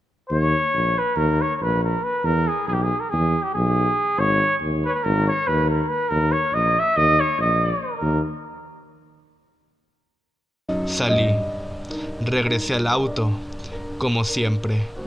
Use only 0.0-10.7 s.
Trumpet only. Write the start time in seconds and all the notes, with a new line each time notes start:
0.30 C#5
0.98 B4
1.17 A#4
1.42 C#5
1.56 C#5
1.62 B4
1.84 A#4
2.04 B4
2.25 A#4
2.48 G#4
2.68 G#4
2.73 G4
2.82 G#4
3.00 A#4
3.10 G#4
3.43 G4
3.54 G#4
4.19 C#5
4.85 B4 C#5
4.93 B4
5.04 A#4
5.28 C#5
5.47 B4
5.70 A#4
5.89 B4
6.09 A#4
6.32 C#5
6.54 D#5
6.79 E5
6.97 D#5
7.20 C#5
7.41 D#5
7.98 A#4